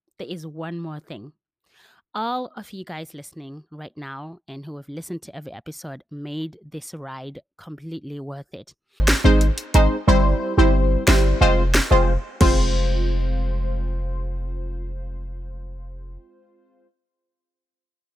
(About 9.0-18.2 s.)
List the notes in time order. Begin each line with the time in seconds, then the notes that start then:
Already playing: G#1
9.08 snare, closed hi-hat
9.24 G#1 G#3 C4 D#4 C5
9.41 closed hi-hat
9.58 closed hi-hat
9.74 G#1 G#3 C4 D#4 C5, closed hi-hat
10.07 G1 G3 C4 E4 C5
10.57 G1 G3 C4 E4 C5
11.07 G1 G3 C4 E4 C5, snare
11.41 F1 G#3 C4 F4 C5
11.74 snare
11.91 F1 G#3 C4 F4 C5
12.40 F1 G#3 C4 F4 C5, kick, crash